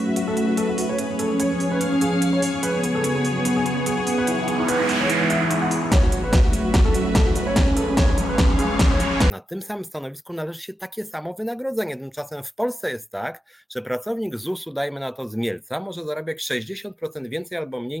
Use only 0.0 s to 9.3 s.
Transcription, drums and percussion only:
0.16 closed hi-hat medium
0.37 closed hi-hat soft
0.57 closed hi-hat medium
0.78 open hi-hat medium
0.99 closed hi-hat medium
1.19 closed hi-hat soft
1.40 closed hi-hat medium
1.60 open hi-hat medium
1.81 closed hi-hat medium
2.01 closed hi-hat soft
2.22 closed hi-hat medium
2.42 open hi-hat medium
2.63 closed hi-hat medium
2.84 closed hi-hat soft
3.04 closed hi-hat medium
3.25 open hi-hat medium
3.45 closed hi-hat medium
3.66 closed hi-hat medium
3.86 closed hi-hat medium
4.07 open hi-hat medium
4.27 closed hi-hat medium
4.48 closed hi-hat soft
4.68 closed hi-hat medium
4.89 open hi-hat medium
5.09 closed hi-hat medium
5.30 closed hi-hat soft
5.51 closed hi-hat medium
5.71 open hi-hat medium
5.92 kick medium
5.92 snare soft
5.92 closed hi-hat medium
6.12 closed hi-hat soft
6.33 kick medium
6.33 snare soft
6.33 closed hi-hat medium
6.53 closed hi-hat medium
6.74 kick medium
6.74 snare soft
6.74 closed hi-hat medium
6.94 closed hi-hat soft
7.15 kick medium
7.15 snare soft
7.15 closed hi-hat medium
7.36 closed hi-hat medium
7.56 kick medium
7.56 snare soft
7.56 closed hi-hat medium
7.77 closed hi-hat soft
7.97 kick medium
7.97 snare medium
7.97 closed hi-hat medium
8.18 closed hi-hat medium
8.38 kick medium
8.38 snare medium
8.38 closed hi-hat medium
8.59 closed hi-hat medium
8.79 kick loud
8.79 snare medium
8.79 closed hi-hat medium
9.00 closed hi-hat medium
9.20 kick medium
9.20 snare medium
9.20 closed hi-hat medium

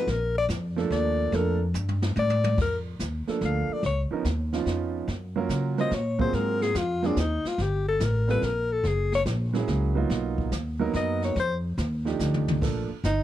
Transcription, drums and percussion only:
0.07 brush sweep soft
0.07 kick soft
0.07 snare soft
0.49 kick soft
0.49 snare medium
0.49 hi-hat pedal medium
0.78 snare soft
0.91 kick soft
0.91 snare soft
1.33 brush sweep medium
1.33 kick soft
1.33 snare soft
1.74 hi-hat pedal medium
1.74 high tom medium
1.88 high tom medium
2.02 snare medium
2.16 high tom medium
2.30 high tom medium
2.44 high tom loud
2.58 brush sweep soft
2.58 kick medium
2.58 snare soft
2.58 crash medium
3.00 kick soft
3.00 snare medium
3.00 hi-hat pedal medium
3.28 snare soft
3.41 kick soft
3.41 snare soft
3.83 brush sweep medium
3.83 kick soft
3.83 snare soft
4.25 kick soft
4.25 snare medium
4.25 hi-hat pedal medium
4.53 snare soft
4.66 kick soft
4.66 snare soft
5.08 brush sweep soft
5.08 kick soft
5.08 snare soft
5.50 kick soft
5.50 snare medium
5.50 hi-hat pedal medium
5.78 snare soft
5.91 kick soft
5.91 snare soft
6.19 kick medium
6.33 brush sweep medium
6.33 kick soft
6.33 snare soft
6.62 snare medium
6.75 kick soft
6.75 snare medium
6.75 hi-hat pedal medium
7.03 snare soft
7.17 kick soft
7.17 snare medium
7.17 hi-hat pedal medium
7.45 snare soft
7.58 brush sweep soft
7.58 kick soft
7.58 snare soft
8.00 kick soft
8.00 snare medium
8.00 hi-hat pedal medium
8.29 snare soft
8.42 kick soft
8.42 snare soft
8.84 brush sweep soft
8.84 kick soft
8.84 snare soft
9.12 snare soft
9.26 kick soft
9.26 snare medium
9.26 hi-hat pedal medium
9.54 snare soft
9.68 kick soft
9.68 snare medium
10.10 brush sweep soft
10.10 kick soft
10.10 snare medium
10.38 kick medium
10.52 kick soft
10.52 snare medium
10.52 hi-hat pedal medium
10.94 kick soft
10.94 snare medium
11.22 snare soft
11.36 brush sweep medium
11.36 kick soft
11.36 snare medium
11.78 kick soft
11.78 snare medium
11.78 hi-hat pedal medium
12.06 snare soft
12.20 snare medium
12.20 hi-hat pedal medium
12.34 mid tom medium
12.48 mid tom loud
12.62 brush sweep soft
12.62 kick medium
12.62 snare soft
12.62 crash medium
13.04 kick soft
13.04 snare medium
13.04 hi-hat pedal medium

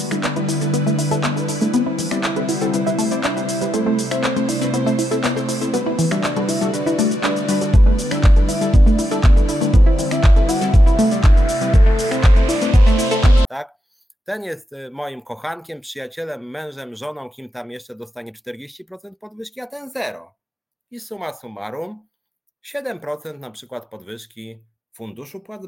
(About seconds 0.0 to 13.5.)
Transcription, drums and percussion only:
0.11 finger snap medium
0.11 closed hi-hat medium
0.11 shaker soft
0.24 clap loud
0.24 closed hi-hat medium
0.24 shaker soft
0.36 closed hi-hat soft
0.49 open hi-hat loud
0.49 shaker medium
0.61 closed hi-hat medium
0.61 shaker soft
0.74 closed hi-hat medium
0.74 shaker soft
0.87 shaker soft
0.99 open hi-hat loud
0.99 shaker medium
1.11 closed hi-hat medium
1.11 shaker soft
1.24 clap loud
1.24 closed hi-hat medium
1.24 shaker soft
1.37 shaker soft
1.49 open hi-hat loud
1.49 shaker medium
1.61 closed hi-hat medium
1.61 shaker soft
1.74 closed hi-hat medium
1.74 shaker soft
1.99 open hi-hat loud
1.99 shaker medium
2.11 finger snap medium
2.11 shaker soft
2.24 clap loud
2.24 closed hi-hat medium
2.24 shaker soft
2.36 closed hi-hat soft
2.49 open hi-hat loud
2.49 shaker medium
2.61 closed hi-hat soft
2.61 shaker soft
2.74 closed hi-hat medium
2.74 shaker soft
2.87 shaker soft
2.99 open hi-hat loud
2.99 shaker medium
3.11 closed hi-hat soft
3.11 shaker soft
3.24 clap loud
3.24 closed hi-hat medium
3.24 shaker soft
3.37 shaker soft
3.49 open hi-hat loud
3.49 shaker medium
3.61 closed hi-hat medium
3.61 shaker soft
3.74 closed hi-hat medium
3.74 shaker soft
3.99 open hi-hat loud
3.99 shaker medium
4.11 finger snap medium
4.11 shaker soft
4.24 clap loud
4.24 closed hi-hat medium
4.24 shaker soft
4.36 closed hi-hat soft
4.49 open hi-hat loud
4.49 shaker medium
4.61 closed hi-hat soft
4.61 shaker soft
4.74 closed hi-hat medium
4.74 shaker soft
4.87 shaker soft
4.99 open hi-hat loud
4.99 shaker medium
5.11 closed hi-hat soft
5.11 shaker soft
5.24 clap loud
5.24 closed hi-hat medium
5.24 shaker soft
5.37 shaker soft
5.49 open hi-hat loud
5.49 shaker medium
5.61 closed hi-hat soft
5.61 shaker soft
5.74 closed hi-hat medium
5.74 shaker soft
5.99 open hi-hat loud
5.99 shaker medium
6.11 finger snap medium
6.11 closed hi-hat soft
6.11 shaker soft
6.24 clap loud
6.24 closed hi-hat medium
6.24 shaker soft
6.36 closed hi-hat soft
6.49 open hi-hat loud
6.49 shaker medium
6.61 closed hi-hat soft
6.61 shaker soft
6.74 closed hi-hat medium
6.74 shaker soft
6.87 shaker soft
6.99 open hi-hat loud
6.99 shaker medium
7.11 closed hi-hat soft
7.11 shaker soft
7.24 clap loud
7.24 closed hi-hat medium
7.24 shaker soft
7.36 closed hi-hat soft
7.36 shaker soft
7.49 open hi-hat loud
7.49 shaker medium
7.61 closed hi-hat soft
7.61 shaker soft
7.74 kick loud
7.74 closed hi-hat medium
7.74 shaker soft
7.99 open hi-hat loud
7.99 shaker medium
8.11 finger snap medium
8.11 closed hi-hat soft
8.11 shaker soft
8.24 kick loud
8.24 clap loud
8.24 closed hi-hat medium
8.24 shaker soft
8.36 closed hi-hat soft
8.49 open hi-hat loud
8.49 shaker medium
8.61 closed hi-hat soft
8.61 shaker soft
8.74 kick loud
8.74 closed hi-hat medium
8.74 shaker soft
8.87 shaker soft
8.99 open hi-hat loud
8.99 shaker medium
9.11 closed hi-hat soft
9.11 shaker soft
9.24 kick loud
9.24 clap loud
9.24 closed hi-hat medium
9.24 shaker soft
9.37 shaker soft
9.49 open hi-hat loud
9.49 shaker medium
9.61 closed hi-hat soft
9.61 shaker soft
9.74 kick loud
9.74 closed hi-hat medium
9.74 shaker soft
9.99 open hi-hat loud
9.99 shaker medium
10.11 finger snap medium
10.11 closed hi-hat medium
10.11 shaker soft
10.24 kick loud
10.24 clap loud
10.24 closed hi-hat medium
10.24 shaker soft
10.36 closed hi-hat soft
10.49 open hi-hat loud
10.49 shaker medium
10.61 closed hi-hat medium
10.61 shaker soft
10.74 kick loud
10.74 closed hi-hat medium
10.74 shaker soft
10.87 shaker soft
10.99 open hi-hat loud
10.99 shaker medium
11.11 closed hi-hat medium
11.11 shaker soft
11.24 kick loud
11.24 clap loud
11.24 closed hi-hat medium
11.24 shaker soft
11.37 shaker soft
11.49 open hi-hat loud
11.49 shaker medium
11.61 closed hi-hat medium
11.61 shaker soft
11.74 kick loud
11.74 closed hi-hat medium
11.74 shaker soft
11.99 open hi-hat loud
11.99 shaker medium
12.11 finger snap medium
12.11 closed hi-hat medium
12.11 shaker soft
12.24 kick loud
12.24 clap loud
12.24 closed hi-hat medium
12.24 shaker soft
12.36 closed hi-hat soft
12.49 open hi-hat loud
12.49 shaker medium
12.61 closed hi-hat medium
12.61 shaker soft
12.74 kick loud
12.74 closed hi-hat medium
12.74 shaker soft
12.87 shaker soft
12.99 open hi-hat loud
12.99 shaker medium
13.11 closed hi-hat medium
13.11 shaker soft
13.24 kick loud
13.24 clap loud
13.24 closed hi-hat medium
13.24 shaker soft
13.37 shaker soft

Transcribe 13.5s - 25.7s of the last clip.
tak? Ten jest y, moim kochankiem, przyjacielem, mężem, żoną, kim tam jeszcze dostanie 40% podwyżki, a ten zero. I suma summarum 7% na przykład podwyżki funduszu płac